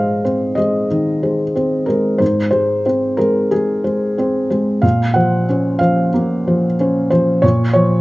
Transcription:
0.00 0.85 G#2 soft
0.00 0.21 G#3 soft
0.00 0.22 C5 soft
0.00 0.55 D#5 soft
0.00 0.56 F5 medium
0.24 0.54 C4 soft
0.24 0.54 C5 soft
0.55 0.87 G#3 soft
0.55 0.87 C5 soft
0.55 1.87 D#5 medium
0.91 1.42 D#3 soft
1.23 1.52 G#3 soft
1.23 1.52 C5 soft
1.55 1.85 C4 soft
1.55 1.85 C5 soft
1.86 2.17 G#3 soft
1.86 2.20 A#4 soft
1.86 2.17 C5 soft
2.18 3.48 G#2 soft
2.18 2.49 C5 soft
2.51 2.82 G#3 soft
2.51 2.84 C5 medium
2.86 3.16 C4 soft
2.86 3.16 C5 soft
3.17 3.49 G#3 soft
3.17 3.51 A#4 medium
3.17 3.48 C5 soft
3.51 3.83 G#3 soft
3.51 4.83 G#4 medium
3.84 4.14 G#3 soft
3.84 4.14 C5 soft
4.18 4.47 C4 soft
4.18 4.48 C5 soft
4.50 4.80 G#3 soft
4.50 4.80 C5 soft
4.82 6.10 A#2 soft
4.82 5.15 F5 medium
5.14 5.45 F3 soft
5.14 5.45 C5 soft
5.14 5.80 F#5 medium
5.49 5.78 C#4 soft
5.49 5.79 C5 soft
5.79 6.10 F3 soft
5.79 6.10 C5 soft
5.79 7.10 F5 medium
6.14 6.66 A#3 soft
6.47 6.76 F3 soft
6.47 6.76 C5 soft
6.80 7.08 C#4 soft
6.80 7.09 C5 soft
7.10 7.40 F3 soft
7.10 7.43 C5 medium
7.42 8.01 A#2 soft
7.42 7.72 C#5 medium
7.73 8.01 F3 soft
7.73 8.01 C5 soft
7.73 8.01 C#5 medium

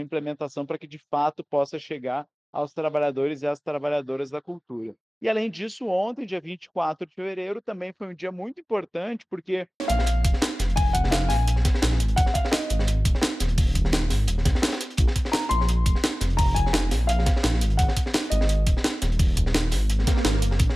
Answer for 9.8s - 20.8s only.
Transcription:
9.82 closed hi-hat soft
9.88 10.23 A#1 medium
9.88 10.79 F5 loud
9.88 closed hi-hat medium
9.99 snare medium
10.06 closed hi-hat medium
10.25 10.33 F1 medium
10.25 kick loud
10.25 closed hi-hat medium
10.33 snare soft
10.42 snare loud
10.42 closed hi-hat medium
10.59 11.31 F1 medium
10.59 snare soft
10.59 closed hi-hat medium
10.70 closed hi-hat soft
10.76 10.95 G#5 loud
10.76 kick loud
10.76 closed hi-hat medium
10.76 open hi-hat medium
10.93 11.12 F#5 loud
10.93 kick medium
10.93 closed hi-hat medium
11.04 snare soft
11.11 11.30 F5 loud
11.11 snare loud
11.11 closed hi-hat medium
11.29 11.64 A#1 medium
11.29 11.95 G#5 loud
11.29 snare medium
11.29 closed hi-hat medium
11.29 open hi-hat medium
11.48 closed hi-hat medium
11.56 snare soft
11.65 kick loud
11.65 snare medium
11.65 closed hi-hat loud
11.65 closed hi-hat medium
11.74 snare medium
11.82 12.02 A#1 loud
11.82 snare loud
11.82 closed hi-hat medium
11.92 snare medium
12.00 12.16 G#1 medium
12.00 closed hi-hat medium
12.00 closed hi-hat loud
12.08 closed hi-hat soft
12.16 12.26 G#1 loud
12.16 12.33 F#5 loud
12.16 kick loud
12.16 closed hi-hat medium
12.26 snare soft
12.34 12.51 F5 medium
12.34 kick medium
12.34 closed hi-hat medium
12.45 snare medium
12.51 13.01 D#5 medium
12.51 snare loud
12.51 closed hi-hat medium
12.62 closed hi-hat soft
12.70 13.04 G#1 loud
12.70 closed hi-hat medium
12.79 snare medium
12.87 closed hi-hat medium
13.05 13.14 D#1 medium
13.05 kick loud
13.05 closed hi-hat medium
13.05 closed hi-hat loud
13.15 snare soft
13.21 snare loud
13.21 closed hi-hat medium
13.40 14.12 D#1 medium
13.40 snare soft
13.40 closed hi-hat medium
13.40 closed hi-hat loud
13.49 closed hi-hat soft
13.58 kick loud
13.58 closed hi-hat medium
13.58 open hi-hat medium
13.75 kick medium
13.75 closed hi-hat medium
13.85 snare soft
13.92 snare loud
13.92 closed hi-hat medium
14.10 14.27 G#1 medium
14.10 snare medium
14.10 closed hi-hat medium
14.10 open hi-hat medium
14.28 14.47 D#1 medium
14.28 closed hi-hat medium
14.38 snare soft
14.45 14.54 D#2 medium
14.45 kick loud
14.45 snare medium
14.45 closed hi-hat medium
14.55 snare medium
14.62 snare medium
14.62 snare loud
14.62 closed hi-hat medium
14.68 snare medium
14.68 closed hi-hat medium
14.72 snare loud
14.72 closed hi-hat medium
14.81 closed hi-hat medium
14.90 closed hi-hat soft
14.97 15.07 A#1 loud
14.97 kick loud
14.97 closed hi-hat medium
15.07 snare soft
15.16 kick medium
15.16 closed hi-hat medium
15.25 snare medium
15.32 15.51 A#5 loud
15.32 snare loud
15.32 closed hi-hat medium
15.43 closed hi-hat soft
15.49 15.85 A#1 medium
15.49 16.16 C6 loud
15.49 closed hi-hat medium
15.61 snare soft
15.69 closed hi-hat medium
15.86 15.94 F1 medium
15.86 kick loud
15.86 closed hi-hat medium
15.95 snare soft
16.04 snare loud
16.04 closed hi-hat medium
16.21 16.93 F1 medium
16.21 snare soft
16.21 closed hi-hat medium
16.30 closed hi-hat soft
16.37 16.56 A#5 loud
16.37 kick loud
16.37 closed hi-hat medium
16.37 open hi-hat medium
16.54 17.10 G#5 loud
16.54 kick medium
16.54 closed hi-hat medium
16.66 snare medium
16.73 snare loud
16.73 closed hi-hat medium
16.91 17.25 A#1 medium
16.91 snare medium
16.91 closed hi-hat medium
16.91 open hi-hat medium
17.07 17.80 F5 medium
17.07 closed hi-hat medium
17.07 closed hi-hat loud
17.19 snare soft
17.26 kick loud
17.26 snare medium
17.26 closed hi-hat medium
17.36 snare medium
17.43 17.63 A#1 loud
17.43 snare loud
17.43 closed hi-hat medium
17.54 snare medium
17.61 17.77 G#1 medium
17.61 closed hi-hat medium
17.70 closed hi-hat soft
17.77 17.87 G#1 loud
17.77 18.32 F#5 medium
17.77 kick loud
17.77 closed hi-hat medium
17.88 snare soft
17.96 kick medium
17.96 closed hi-hat medium
18.06 snare soft
18.14 snare loud
18.14 closed hi-hat medium
18.24 closed hi-hat soft
18.30 18.65 G#1 loud
18.30 18.80 D#5 medium
18.30 closed hi-hat medium
18.41 snare medium
18.49 closed hi-hat medium
18.67 18.75 D#1 medium
18.67 kick loud
18.67 closed hi-hat medium
18.77 snare soft
18.84 snare loud
18.84 closed hi-hat medium
19.02 19.74 D#1 medium
19.02 snare soft
19.02 closed hi-hat medium
19.12 closed hi-hat soft
19.19 kick loud
19.19 closed hi-hat medium
19.19 open hi-hat medium
19.37 kick medium
19.37 closed hi-hat medium
19.46 snare soft
19.54 snare loud
19.54 closed hi-hat medium
19.71 20.06 G#1 medium
19.71 snare soft
19.71 closed hi-hat medium
19.71 open hi-hat medium
19.90 closed hi-hat medium
19.90 swell medium
19.99 snare soft
20.07 kick loud
20.07 snare medium
20.07 closed hi-hat medium
20.17 snare medium
20.25 20.44 G#1 loud
20.25 snare loud
20.25 closed hi-hat medium
20.34 snare medium
20.42 20.58 F#1 medium
20.42 closed hi-hat medium
20.51 snare soft
20.59 20.68 A#1 loud
20.59 kick loud
20.59 closed hi-hat medium
20.69 snare soft

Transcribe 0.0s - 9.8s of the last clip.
implementação para que de fato possa chegar aos trabalhadores e às trabalhadoras da cultura. E além disso, ontem, dia 24 de fevereiro, também foi um dia muito importante, porque